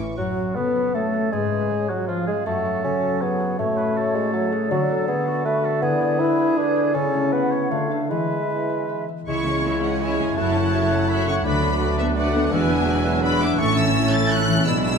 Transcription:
Already playing: A2 C#4 E4 A4
0.00 E3 C#6
0.17 F#2 F#3 F#4
0.37 C#4
0.55 C#3 B3 A4
0.76 F#4
0.95 A3 A4 C#5
1.14 F#4
1.32 G#2 G#3 G#4 B4
1.52 C#4
1.70 G#3 C#5
1.89 F#3 F4 F#4
2.08 F3 F4 B4 F5
2.27 G#3 F4 G#4
2.46 F#2 F#3 A3 F#4 A4 F#5
2.66 C#4
2.84 C#3 C#4 A4
3.03 F#4
3.21 B3 G#4 A4 C#5
3.40 F#4
3.58 A2 A3 F#4 C#5
3.78 C#4 B4
3.96 F#4 A4
4.15 G#3 F#4
4.33 F#3 A4
4.52 F#4 G#4
4.70 D3 F#3 F#4 A4 D5
4.89 B3 A4
5.08 A3 B3 G#4
5.26 F#4
5.44 A3 F#4 A4 B4 E5
5.64 F#4 A4
5.82 D3 B3 E4 G#4 D5
6.01 B3 G#4
6.19 G#3 E4 B4
6.38 E4
6.57 D4 G#4 B4
6.75 E4
6.94 C#3 C#4 E4 A4
7.14 A3
7.31 B3 C#4 B4 F#5
7.52 E4 C#5
7.70 D3 A3 F4 F5
7.90 D4 F4 A4
8.09 E3 G#3 E4 B4 E5
8.31 E4
8.50 B3
8.70 E4
8.89 B4
9.09 E4
9.28 C#2 C#3 G#3 E4 C#5 E5 C#6 G#6
9.46 G#3 C#4 G#4 C#5
9.64 G#3 E4 C#5 E5
9.83 C#4 G#4 C#5 F#5
10.00 G#3 C#4 E4 C#5 E5 G#5 G#6
10.19 G#3 C#4 G#4 C#5
10.37 F#1 F#2 F#3 A3 E4 F#4 C#5 E5 A5 F#6
10.55 C#3 C#4 E4 A4 F#5
10.73 E4 F#4 C#5 E5
10.91 C#4 E4 A4 F#5
11.09 C#4 E4 F#4 C#5 E5 B5
11.27 C#3 C#4 E4 A4 F#5 C#6
11.44 D2 D3 A3 D4 F#4 B4 D5 B5 F#6
11.63 A3 B3 D4 A4 B4
11.81 A3 F#4 B4 D5
11.98 B3 D4 A4 B4 E5
12.15 A3 D4 F#4 B4 D5 F#5 F#6
12.34 A3 B3 D4 A4 B4
12.51 E1 E2 E3 F#3 G#3 B3 D4 F#4 B4 D5 E5 G#5 F#6
12.70 B3 E4 G#4 E5
12.87 G#3 E4 F#4 B4 D5
13.05 B3 E4 F#4 G#4 E5
13.22 G#3 B3 D4 F#4 B4 D5 E5 B5 F#6
13.41 B3 E4 G#4 E5 D6
13.58 A1 A2 A3 C#4 E4 A4 C#5 E5 C#6 A6
13.76 E3 E6
13.95 E4
14.12 A4 A6
14.30 C#4 F#6
14.49 E3
14.65 B1 B2 G#3 B3 D4 G#4 D5 E5 B5 E6
14.83 B3 E6

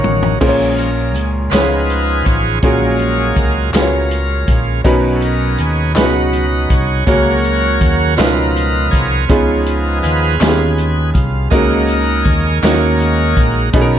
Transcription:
Already playing: D#3 A#3 C#4 D#4 F#4 A#4 C#5 D#5 F5
0.04 A1, mid tom
0.23 floor tom
0.41 A#1 A#2 F3 G#3 C#4 F4 G#4 A#4 C5, kick, crash
0.49 C#5
0.78 A#4, closed hi-hat
1.15 C#2 G#4, closed hi-hat
1.50 C#2 C#3 F3 B3 C#4 D#4 F4 G#4 B4, clap, closed hi-hat
1.54 B4 C#5, snare
1.90 closed hi-hat
2.25 A1 C#5, kick, closed hi-hat
2.62 A#1 A#2 F#3 G#3 A#3 C#4 F4 F#4 G#4 A#4 C#5 F5, kick, closed hi-hat
2.99 closed hi-hat
3.36 C#2 A#4, kick, closed hi-hat
3.73 C#2 C#4 F4 F#4 G#4 A#4 B4 F5, snare, clap, closed hi-hat
3.82 C#5
4.11 closed hi-hat
4.47 A#1 G#3 A#3 F4, kick, closed hi-hat
4.84 B1 B2 B3 C#4 D#4 F#4 A#4 B4, kick, closed hi-hat
5.16 A4
5.22 A#4, closed hi-hat
5.58 D#2 G#4, closed hi-hat
5.95 C#2 B2 F#3 B3 C#4 D#4 F4 F#4 G#4 B4, snare, clap, closed hi-hat
6.02 F#4
6.33 closed hi-hat
6.70 C2 C#5, kick, closed hi-hat
7.07 C#2 C#3 F#3 A#3 C#4 F#4 A#4 C#5, kick, closed hi-hat
7.44 closed hi-hat
7.81 D#2 C#5, kick, closed hi-hat
8.17 C#2 B2 F3 B3 C#4 D#4 F4 A#4 B4, snare, clap, closed hi-hat
8.56 closed hi-hat
8.91 C2 F4 G#4 C#5, kick, closed hi-hat
9.28 C#2 C#3 F3 B3 C#4 D#4 F4 G#4, kick, closed hi-hat
9.66 closed hi-hat
10.02 D#2 G#4 B4 F5, closed hi-hat
10.40 D#2 B3 C#4 D#4 F4 G4, snare, clap, closed hi-hat
10.48 G#4
10.78 closed hi-hat
11.14 C2 F5, kick, closed hi-hat
11.50 C#2 C#3 G#3 A#3 C#4 D#4 F#4 A#4 D#5 F#5, kick, closed hi-hat
11.88 closed hi-hat
12.25 D#2 C#5, kick, closed hi-hat
12.62 D#2 A#3 C#4 D#4 F#4 A#4 C#5, snare, clap, closed hi-hat
13.00 closed hi-hat
13.37 A#1, kick, closed hi-hat
13.73 B1 B2 B3 C#4 D#4 F#4 G#4 A#4, kick, closed hi-hat
13.81 A#4

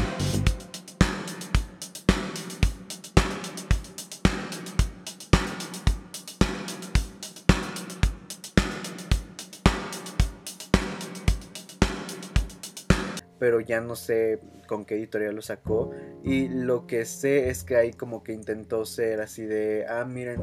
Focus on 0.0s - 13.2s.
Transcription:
Already playing: E4 F4 G4 C5
0.20 G1, open hi-hat
0.33 G#1, closed hi-hat
0.47 kick, closed hi-hat
0.60 closed hi-hat
0.74 closed hi-hat
0.88 closed hi-hat
1.01 kick, snare, clap
1.28 closed hi-hat
1.41 closed hi-hat
1.55 kick, closed hi-hat
1.82 closed hi-hat
1.95 closed hi-hat
2.09 kick, snare, clap
2.36 closed hi-hat
2.50 closed hi-hat
2.63 kick, closed hi-hat
2.90 closed hi-hat
3.04 closed hi-hat
3.17 kick, snare, clap
3.31 closed hi-hat
3.44 closed hi-hat
3.57 closed hi-hat
3.71 kick, closed hi-hat
3.84 closed hi-hat
3.98 closed hi-hat
4.12 closed hi-hat
4.25 kick, snare, clap
4.52 closed hi-hat
4.66 closed hi-hat
4.79 kick, closed hi-hat
5.07 closed hi-hat
5.20 closed hi-hat
5.33 kick, snare, clap
5.47 closed hi-hat
5.60 closed hi-hat
5.74 closed hi-hat
5.87 kick, closed hi-hat
6.14 closed hi-hat
6.28 closed hi-hat
6.41 kick, snare, clap
6.68 closed hi-hat
6.82 closed hi-hat
6.95 kick, closed hi-hat
7.23 closed hi-hat
7.36 closed hi-hat
7.49 kick, snare, clap
7.63 closed hi-hat
7.76 closed hi-hat
7.90 closed hi-hat
8.03 kick, closed hi-hat
8.30 closed hi-hat
8.44 closed hi-hat
8.57 kick, snare, clap
8.71 closed hi-hat
8.84 closed hi-hat
8.98 closed hi-hat
9.11 kick, closed hi-hat
9.39 closed hi-hat
9.53 closed hi-hat
9.66 kick, snare, clap
9.93 closed hi-hat
10.06 closed hi-hat
10.20 kick, closed hi-hat
10.47 closed hi-hat
10.60 closed hi-hat
10.74 kick, snare, clap
11.01 closed hi-hat
11.15 closed hi-hat
11.28 kick, closed hi-hat
11.41 closed hi-hat
11.55 closed hi-hat
11.69 closed hi-hat
11.82 kick, snare, clap
12.09 closed hi-hat
12.23 closed hi-hat
12.36 kick, closed hi-hat
12.50 closed hi-hat
12.63 closed hi-hat
12.77 closed hi-hat
12.90 kick, snare, clap

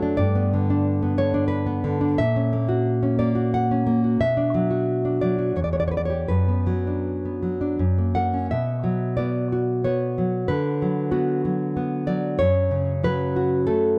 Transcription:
Already playing: F#2 F#3 A3
0.02 D4
0.17 G2 D5
0.35 B3
0.53 D3
0.70 D4
1.03 B3
1.18 D3 C#5
1.34 D4
1.48 B4
1.66 B3
1.84 D3
2.01 D4
2.18 A#2 E5
2.36 C#4
2.53 A#3
2.69 F#4
3.03 C#4
3.19 A#3 D5
3.35 F#4
3.54 F#5
3.71 C#4
3.87 A#3
4.04 F#4
4.20 B2 E5
4.37 D4
4.54 F#3
4.71 F#4
5.05 D4
5.21 F#3 D5
5.38 F#4
5.56 E2 C#5
5.64 D5
5.73 B3 C#5
5.80 D5
5.88 B4 C#5
5.97 D5
6.05 C#5
6.10 G4
6.28 F#2 B4
6.48 B3
6.67 F#3
6.87 D4
7.25 B3
7.43 F#3
7.61 D4
7.79 F#2
7.98 A#3
8.15 A#4 F#5
8.34 C#4
8.51 B2 E5
8.84 F#3
9.17 B3 D5
9.52 F#4
9.84 B3 C#5
10.18 F#3
10.48 D3 B4
10.82 F#3
11.11 B3 F#4
11.45 F#3
11.77 B3
12.07 F#3 D5
12.39 F#2 C#5
12.71 C#3
13.04 F#3 B4
13.36 F#4
13.67 A3 A4

